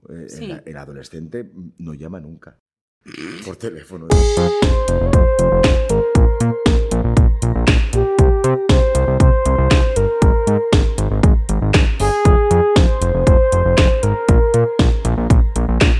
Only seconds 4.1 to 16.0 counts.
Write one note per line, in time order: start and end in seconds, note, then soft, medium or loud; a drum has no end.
4.10 4.22 F1 loud
4.10 4.64 G#4 loud
4.10 kick loud
4.10 closed hi-hat medium
4.10 crash loud
4.37 4.47 F2 loud
4.37 closed hi-hat medium
4.62 4.72 F1 loud
4.62 5.06 C5 loud
4.62 kick loud
4.62 snare loud
4.62 closed hi-hat medium
4.88 4.98 F1 loud
4.88 closed hi-hat medium
5.01 5.11 F1 loud
5.06 5.15 C#5 medium
5.13 5.23 F1 loud
5.13 5.91 C5 loud
5.13 kick loud
5.13 closed hi-hat medium
5.39 5.49 F1 loud
5.39 closed hi-hat medium
5.52 5.61 F1 loud
5.64 5.74 F1 loud
5.64 kick loud
5.64 snare loud
5.64 clap loud
5.64 closed hi-hat medium
5.89 6.00 G#1 medium
5.89 6.91 A#4 loud
5.89 closed hi-hat medium
6.15 6.25 A#1 loud
6.15 kick loud
6.15 closed hi-hat medium
6.40 6.50 A#2 medium
6.40 closed hi-hat medium
6.66 6.76 A#1 loud
6.66 kick loud
6.66 snare loud
6.66 closed hi-hat medium
6.91 7.01 A#1 loud
6.91 closed hi-hat medium
7.04 7.14 A#1 loud
7.17 7.27 A#1 loud
7.17 kick loud
7.17 closed hi-hat medium
7.42 7.52 A#1 loud
7.42 closed hi-hat medium
7.55 7.65 A#1 loud
7.68 7.78 A#1 loud
7.68 kick loud
7.68 snare loud
7.68 clap loud
7.68 closed hi-hat medium
7.93 8.03 A#1 medium
7.93 8.66 G4 loud
7.93 closed hi-hat medium
8.18 8.28 C2 loud
8.18 kick loud
8.18 closed hi-hat medium
8.44 8.54 C3 loud
8.44 closed hi-hat medium
8.69 8.79 C2 loud
8.69 9.17 C5 loud
8.69 kick loud
8.69 snare loud
8.69 closed hi-hat medium
8.95 9.05 C2 loud
8.95 closed hi-hat medium
9.08 9.17 C2 loud
9.20 9.30 C2 loud
9.20 9.98 C5 loud
9.20 kick loud
9.20 closed hi-hat medium
9.46 9.56 C2 loud
9.46 closed hi-hat medium
9.58 9.68 C2 loud
9.71 9.81 C2 loud
9.71 kick loud
9.71 snare loud
9.71 clap loud
9.71 closed hi-hat medium
9.96 10.06 G1 medium
9.96 10.98 A#4 loud
9.96 closed hi-hat medium
10.22 10.32 G#1 loud
10.22 kick loud
10.22 closed hi-hat medium
10.47 10.57 G#2 loud
10.47 closed hi-hat medium
10.73 10.83 G#1 loud
10.73 kick loud
10.73 snare loud
10.73 closed hi-hat medium
10.98 11.08 G#1 loud
10.98 closed hi-hat medium
11.11 11.21 G#1 loud
11.23 11.33 G#1 loud
11.23 kick loud
11.23 closed hi-hat medium
11.49 11.59 G#1 loud
11.49 closed hi-hat medium
11.62 11.72 G#1 loud
11.74 11.84 G#1 loud
11.74 kick loud
11.74 snare loud
11.74 clap loud
11.74 closed hi-hat medium
12.00 12.10 G1 medium
12.00 12.77 G#4 loud
12.00 open hi-hat medium
12.25 12.35 F1 loud
12.25 kick loud
12.25 closed hi-hat medium
12.51 12.61 F2 loud
12.51 closed hi-hat medium
12.76 12.86 F1 loud
12.76 13.26 C5 loud
12.76 kick loud
12.76 snare loud
12.76 closed hi-hat medium
13.01 13.11 F1 loud
13.01 closed hi-hat medium
13.14 13.24 F1 loud
13.26 13.37 F1 loud
13.26 14.04 C5 loud
13.26 kick loud
13.26 closed hi-hat medium
13.52 13.62 F1 loud
13.52 closed hi-hat medium
13.65 13.75 F1 loud
13.78 13.88 F1 loud
13.78 kick loud
13.78 snare loud
13.78 clap loud
13.78 closed hi-hat medium
14.03 14.13 G#1 medium
14.03 15.05 A#4 loud
14.03 closed hi-hat medium
14.28 14.39 A#1 loud
14.28 kick loud
14.28 closed hi-hat medium
14.54 14.64 A#2 medium
14.54 closed hi-hat medium
14.79 14.89 A#1 loud
14.79 kick loud
14.79 snare loud
14.79 closed hi-hat medium
15.05 15.15 A#1 loud
15.05 closed hi-hat medium
15.17 15.27 A#1 loud
15.30 15.40 A#1 loud
15.30 kick loud
15.30 closed hi-hat medium
15.56 15.66 A#1 loud
15.56 closed hi-hat medium
15.68 15.78 A#1 loud
15.81 15.91 A#1 loud
15.81 kick loud
15.81 snare loud
15.81 clap loud
15.81 closed hi-hat medium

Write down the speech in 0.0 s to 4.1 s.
Eh, el adolescente no llama nunca por teléfono.